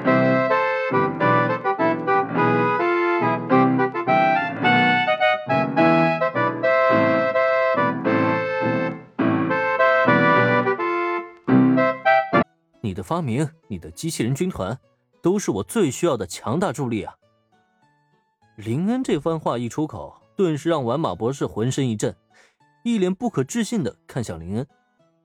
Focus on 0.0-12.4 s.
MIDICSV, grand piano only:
0, 0, Header, 1, 2, 480
1, 0, Start_track
1, 0, Key_signature, 0, "minor"
1, 0, Tempo, 570885
1, 42, Time_signature, 4, 2, 24, 8
1, 10449, End_track
2, 0, Start_track
2, 0, Title_t, "Grand piano"
2, 0, Program_c, 0, 0
2, 36, Note_on_c, 0, 52, 68
2, 37, Note_on_c, 0, 48, 83
2, 37, Note_on_c, 0, 55, 63
2, 39, Note_on_c, 0, 60, 62
2, 41, Note_on_c, 0, 36, 86
2, 41, Note_on_c, 0, 67, 78
2, 242, Note_off_c, 0, 48, 0
2, 242, Note_off_c, 0, 52, 0
2, 242, Note_off_c, 0, 55, 0
2, 243, Note_off_c, 0, 60, 0
2, 244, Note_off_c, 0, 36, 0
2, 244, Note_off_c, 0, 67, 0
2, 763, Note_on_c, 0, 31, 50
2, 764, Note_on_c, 0, 60, 42
2, 765, Note_on_c, 0, 52, 45
2, 766, Note_on_c, 0, 43, 54
2, 767, Note_on_c, 0, 55, 43
2, 768, Note_on_c, 0, 67, 51
2, 967, Note_off_c, 0, 31, 0
2, 968, Note_off_c, 0, 52, 0
2, 968, Note_off_c, 0, 60, 0
2, 969, Note_off_c, 0, 43, 0
2, 969, Note_off_c, 0, 55, 0
2, 970, Note_off_c, 0, 67, 0
2, 1006, Note_on_c, 0, 59, 67
2, 1007, Note_on_c, 0, 35, 89
2, 1007, Note_on_c, 0, 52, 74
2, 1007, Note_on_c, 0, 62, 68
2, 1009, Note_on_c, 0, 47, 93
2, 1010, Note_on_c, 0, 67, 81
2, 1209, Note_off_c, 0, 59, 0
2, 1210, Note_off_c, 0, 35, 0
2, 1210, Note_off_c, 0, 52, 0
2, 1210, Note_off_c, 0, 62, 0
2, 1211, Note_off_c, 0, 47, 0
2, 1211, Note_off_c, 0, 67, 0
2, 1499, Note_on_c, 0, 62, 42
2, 1500, Note_on_c, 0, 52, 48
2, 1500, Note_on_c, 0, 59, 44
2, 1501, Note_on_c, 0, 35, 57
2, 1505, Note_on_c, 0, 47, 57
2, 1506, Note_on_c, 0, 67, 54
2, 1697, Note_off_c, 0, 35, 0
2, 1697, Note_off_c, 0, 52, 0
2, 1697, Note_off_c, 0, 59, 0
2, 1697, Note_off_c, 0, 62, 0
2, 1700, Note_off_c, 0, 47, 0
2, 1700, Note_off_c, 0, 67, 0
2, 1798, Note_on_c, 0, 32, 45
2, 1854, Note_off_c, 0, 32, 0
2, 1863, Note_on_c, 0, 33, 62
2, 1917, Note_off_c, 0, 33, 0
2, 1921, Note_on_c, 0, 34, 76
2, 1970, Note_on_c, 0, 52, 77
2, 1971, Note_on_c, 0, 56, 68
2, 1972, Note_on_c, 0, 35, 82
2, 1974, Note_on_c, 0, 47, 90
2, 1975, Note_on_c, 0, 59, 67
2, 1975, Note_on_c, 0, 68, 82
2, 1976, Note_off_c, 0, 34, 0
2, 2172, Note_off_c, 0, 52, 0
2, 2173, Note_off_c, 0, 35, 0
2, 2173, Note_off_c, 0, 56, 0
2, 2174, Note_off_c, 0, 47, 0
2, 2174, Note_off_c, 0, 68, 0
2, 2175, Note_off_c, 0, 59, 0
2, 2696, Note_on_c, 0, 56, 46
2, 2697, Note_on_c, 0, 35, 58
2, 2697, Note_on_c, 0, 52, 49
2, 2699, Note_on_c, 0, 59, 43
2, 2700, Note_on_c, 0, 47, 54
2, 2702, Note_on_c, 0, 68, 54
2, 2895, Note_off_c, 0, 35, 0
2, 2895, Note_off_c, 0, 52, 0
2, 2895, Note_off_c, 0, 56, 0
2, 2896, Note_off_c, 0, 47, 0
2, 2896, Note_off_c, 0, 59, 0
2, 2897, Note_off_c, 0, 68, 0
2, 2935, Note_on_c, 0, 52, 75
2, 2937, Note_on_c, 0, 55, 68
2, 2937, Note_on_c, 0, 60, 69
2, 2939, Note_on_c, 0, 36, 88
2, 2939, Note_on_c, 0, 48, 91
2, 2940, Note_on_c, 0, 67, 81
2, 3134, Note_off_c, 0, 52, 0
2, 3135, Note_off_c, 0, 48, 0
2, 3135, Note_off_c, 0, 55, 0
2, 3135, Note_off_c, 0, 60, 0
2, 3136, Note_off_c, 0, 36, 0
2, 3136, Note_off_c, 0, 67, 0
2, 3417, Note_on_c, 0, 55, 45
2, 3418, Note_on_c, 0, 31, 57
2, 3418, Note_on_c, 0, 52, 53
2, 3418, Note_on_c, 0, 60, 47
2, 3421, Note_on_c, 0, 43, 61
2, 3423, Note_on_c, 0, 67, 56
2, 3614, Note_off_c, 0, 55, 0
2, 3615, Note_off_c, 0, 31, 0
2, 3615, Note_off_c, 0, 52, 0
2, 3615, Note_off_c, 0, 60, 0
2, 3617, Note_off_c, 0, 43, 0
2, 3617, Note_off_c, 0, 67, 0
2, 3715, Note_on_c, 0, 32, 47
2, 3772, Note_off_c, 0, 32, 0
2, 3776, Note_on_c, 0, 33, 66
2, 3831, Note_on_c, 0, 34, 77
2, 3832, Note_off_c, 0, 33, 0
2, 3884, Note_on_c, 0, 47, 89
2, 3884, Note_on_c, 0, 51, 72
2, 3888, Note_on_c, 0, 57, 66
2, 3889, Note_on_c, 0, 35, 88
2, 3889, Note_on_c, 0, 59, 72
2, 3889, Note_on_c, 0, 66, 81
2, 3890, Note_off_c, 0, 34, 0
2, 4088, Note_off_c, 0, 47, 0
2, 4088, Note_off_c, 0, 51, 0
2, 4089, Note_off_c, 0, 57, 0
2, 4090, Note_off_c, 0, 35, 0
2, 4090, Note_off_c, 0, 59, 0
2, 4090, Note_off_c, 0, 66, 0
2, 4609, Note_on_c, 0, 51, 49
2, 4611, Note_on_c, 0, 42, 56
2, 4611, Note_on_c, 0, 57, 44
2, 4611, Note_on_c, 0, 59, 43
2, 4613, Note_on_c, 0, 30, 54
2, 4614, Note_on_c, 0, 66, 54
2, 4809, Note_off_c, 0, 51, 0
2, 4810, Note_off_c, 0, 57, 0
2, 4810, Note_off_c, 0, 59, 0
2, 4811, Note_off_c, 0, 42, 0
2, 4812, Note_off_c, 0, 30, 0
2, 4812, Note_off_c, 0, 66, 0
2, 4848, Note_on_c, 0, 50, 77
2, 4849, Note_on_c, 0, 56, 74
2, 4850, Note_on_c, 0, 40, 88
2, 4852, Note_on_c, 0, 64, 91
2, 4853, Note_on_c, 0, 59, 65
2, 4854, Note_on_c, 0, 52, 89
2, 5048, Note_off_c, 0, 50, 0
2, 5049, Note_off_c, 0, 56, 0
2, 5050, Note_off_c, 0, 40, 0
2, 5050, Note_off_c, 0, 64, 0
2, 5051, Note_off_c, 0, 59, 0
2, 5052, Note_off_c, 0, 52, 0
2, 5334, Note_on_c, 0, 50, 50
2, 5336, Note_on_c, 0, 35, 57
2, 5339, Note_on_c, 0, 47, 58
2, 5339, Note_on_c, 0, 56, 47
2, 5340, Note_on_c, 0, 59, 47
2, 5343, Note_on_c, 0, 64, 57
2, 5531, Note_off_c, 0, 50, 0
2, 5532, Note_off_c, 0, 35, 0
2, 5533, Note_off_c, 0, 47, 0
2, 5533, Note_off_c, 0, 56, 0
2, 5534, Note_off_c, 0, 59, 0
2, 5535, Note_off_c, 0, 64, 0
2, 5803, Note_on_c, 0, 45, 85
2, 5804, Note_on_c, 0, 33, 88
2, 5804, Note_on_c, 0, 55, 66
2, 5805, Note_on_c, 0, 48, 77
2, 5806, Note_on_c, 0, 57, 68
2, 5811, Note_on_c, 0, 64, 85
2, 6005, Note_off_c, 0, 33, 0
2, 6005, Note_off_c, 0, 45, 0
2, 6005, Note_off_c, 0, 55, 0
2, 6006, Note_off_c, 0, 48, 0
2, 6006, Note_off_c, 0, 57, 0
2, 6009, Note_off_c, 0, 64, 0
2, 6524, Note_on_c, 0, 48, 50
2, 6526, Note_on_c, 0, 55, 41
2, 6528, Note_on_c, 0, 28, 53
2, 6528, Note_on_c, 0, 57, 43
2, 6530, Note_on_c, 0, 40, 53
2, 6531, Note_on_c, 0, 64, 48
2, 6725, Note_off_c, 0, 48, 0
2, 6726, Note_off_c, 0, 55, 0
2, 6727, Note_off_c, 0, 28, 0
2, 6727, Note_off_c, 0, 57, 0
2, 6728, Note_off_c, 0, 40, 0
2, 6728, Note_off_c, 0, 64, 0
2, 6759, Note_on_c, 0, 48, 73
2, 6763, Note_on_c, 0, 33, 83
2, 6764, Note_on_c, 0, 45, 84
2, 6765, Note_on_c, 0, 55, 68
2, 6767, Note_on_c, 0, 57, 71
2, 6767, Note_on_c, 0, 64, 88
2, 6963, Note_off_c, 0, 48, 0
2, 6965, Note_off_c, 0, 33, 0
2, 6965, Note_off_c, 0, 45, 0
2, 6966, Note_off_c, 0, 55, 0
2, 6967, Note_off_c, 0, 57, 0
2, 6967, Note_off_c, 0, 64, 0
2, 7240, Note_on_c, 0, 28, 58
2, 7240, Note_on_c, 0, 48, 46
2, 7241, Note_on_c, 0, 40, 55
2, 7243, Note_on_c, 0, 57, 40
2, 7244, Note_on_c, 0, 55, 45
2, 7245, Note_on_c, 0, 64, 55
2, 7445, Note_off_c, 0, 48, 0
2, 7446, Note_off_c, 0, 28, 0
2, 7446, Note_off_c, 0, 40, 0
2, 7447, Note_off_c, 0, 55, 0
2, 7447, Note_off_c, 0, 57, 0
2, 7448, Note_off_c, 0, 64, 0
2, 7722, Note_on_c, 0, 48, 73
2, 7724, Note_on_c, 0, 45, 94
2, 7726, Note_on_c, 0, 55, 70
2, 7727, Note_on_c, 0, 57, 71
2, 7728, Note_on_c, 0, 33, 85
2, 7728, Note_on_c, 0, 64, 86
2, 7927, Note_off_c, 0, 48, 0
2, 7928, Note_off_c, 0, 45, 0
2, 7929, Note_off_c, 0, 55, 0
2, 7929, Note_off_c, 0, 57, 0
2, 7930, Note_off_c, 0, 33, 0
2, 7930, Note_off_c, 0, 64, 0
2, 8455, Note_on_c, 0, 48, 76
2, 8458, Note_on_c, 0, 28, 91
2, 8458, Note_on_c, 0, 40, 84
2, 8459, Note_on_c, 0, 55, 70
2, 8460, Note_on_c, 0, 64, 83
2, 8462, Note_on_c, 0, 57, 65
2, 8654, Note_off_c, 0, 48, 0
2, 8655, Note_off_c, 0, 28, 0
2, 8655, Note_off_c, 0, 40, 0
2, 8656, Note_off_c, 0, 55, 0
2, 8656, Note_off_c, 0, 64, 0
2, 8657, Note_off_c, 0, 57, 0
2, 8694, Note_on_c, 0, 50, 75
2, 8695, Note_on_c, 0, 55, 72
2, 8697, Note_on_c, 0, 35, 96
2, 8697, Note_on_c, 0, 59, 76
2, 8699, Note_on_c, 0, 47, 85
2, 8702, Note_on_c, 0, 67, 87
2, 8893, Note_off_c, 0, 50, 0
2, 8894, Note_off_c, 0, 35, 0
2, 8894, Note_off_c, 0, 55, 0
2, 8895, Note_off_c, 0, 59, 0
2, 8896, Note_off_c, 0, 47, 0
2, 8897, Note_off_c, 0, 67, 0
2, 9654, Note_on_c, 0, 60, 67
2, 9655, Note_on_c, 0, 52, 76
2, 9655, Note_on_c, 0, 55, 72
2, 9658, Note_on_c, 0, 36, 91
2, 9658, Note_on_c, 0, 48, 91
2, 9659, Note_on_c, 0, 67, 84
2, 9852, Note_off_c, 0, 52, 0
2, 9852, Note_off_c, 0, 55, 0
2, 9852, Note_off_c, 0, 60, 0
2, 9853, Note_off_c, 0, 48, 0
2, 9854, Note_off_c, 0, 36, 0
2, 9854, Note_off_c, 0, 67, 0
2, 10366, Note_on_c, 0, 52, 78
2, 10368, Note_on_c, 0, 55, 69
2, 10369, Note_on_c, 0, 60, 69
2, 10370, Note_on_c, 0, 31, 90
2, 10371, Note_on_c, 0, 43, 89
2, 10374, Note_on_c, 0, 67, 80
2, 10449, Note_off_c, 0, 31, 0
2, 10449, Note_off_c, 0, 43, 0
2, 10449, Note_off_c, 0, 52, 0
2, 10449, Note_off_c, 0, 55, 0
2, 10449, Note_off_c, 0, 60, 0
2, 10449, Note_off_c, 0, 67, 0
2, 10449, End_track
0, 0, End_of_file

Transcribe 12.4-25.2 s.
你的发明，你的机器人军团，都是我最需要的强大助力啊！”林恩这番话一出口，顿时让玩马博士浑身一震。一脸不可置信的看向林恩，